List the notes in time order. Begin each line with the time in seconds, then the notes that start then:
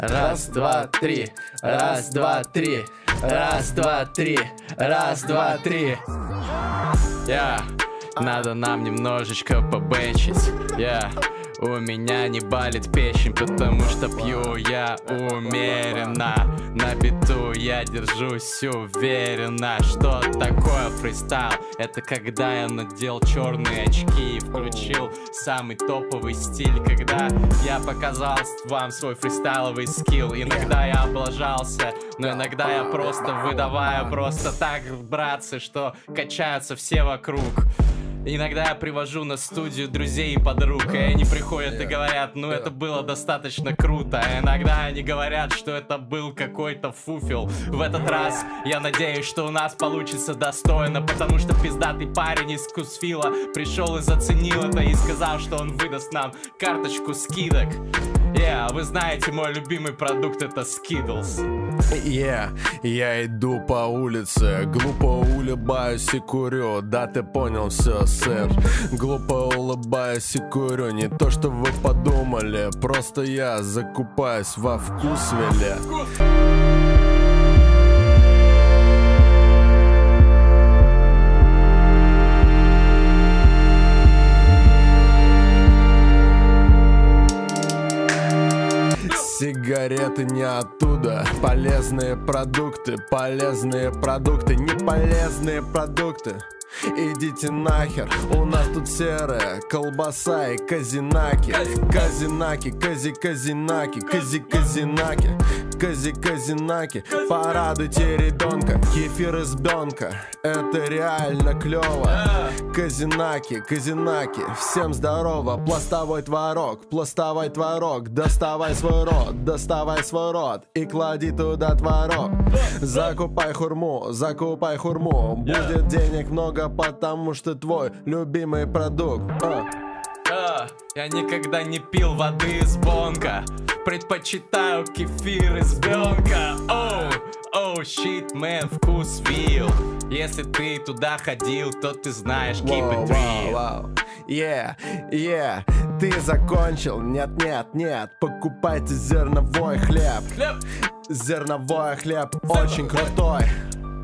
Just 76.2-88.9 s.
Already playing: D#1 D#3 D#4 F4 G4 D5
76.45 D1
76.95 D#1
77.56 A#1 A#3 A4 C5
77.96 A#2
78.07 A#1
78.17 A#1
79.18 A#1
80.20 A#1
80.80 F1 F3 D#4 G4 F5
81.41 F1
82.42 F1
82.93 D#1
83.44 F1
84.05 G1 G3 D4 A#4
84.45 G2
84.55 G1
84.65 G1
85.67 G1
86.68 G1
87.29 D#3 D#4 G4 D5 F5, closed hi-hat
87.49 closed hi-hat
87.56 closed hi-hat
87.63 closed hi-hat
87.70 closed hi-hat
87.90 closed hi-hat
88.10 clap, closed hi-hat
88.30 closed hi-hat
88.51 closed hi-hat
88.71 closed hi-hat
88.91 closed hi-hat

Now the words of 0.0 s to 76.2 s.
Раз, два, три. Раз, два, три. Раз, два, три. Раз, два, три. Я. Надо нам немножечко побенчить. Я. У меня не балит печень, потому что пью я умеренно. На биту я держусь уверенно. Что такое фристайл? Это когда я надел черные очки и включил самый топовый стиль Когда я показал вам свой фристайловый скилл. Иногда я облажался, но иногда я просто выдавая Просто так, братцы, что качаются все вокруг Иногда я привожу на студию друзей и подруг, и они приходят и говорят, ну это было достаточно круто. А иногда они говорят, что это был какой-то фуфел. В этот раз я надеюсь, что у нас получится достойно, потому что пиздатый парень из Кусфила пришел и заценил это и сказал, что он выдаст нам карточку скидок. Yeah, вы знаете, мой любимый продукт это Skittles. Yeah, я иду по улице, глупо улыбаюсь и курю. Да ты понял все, сэр. Глупо улыбаюсь и курю. Не то, что вы подумали Просто я закупаюсь во вкусвеле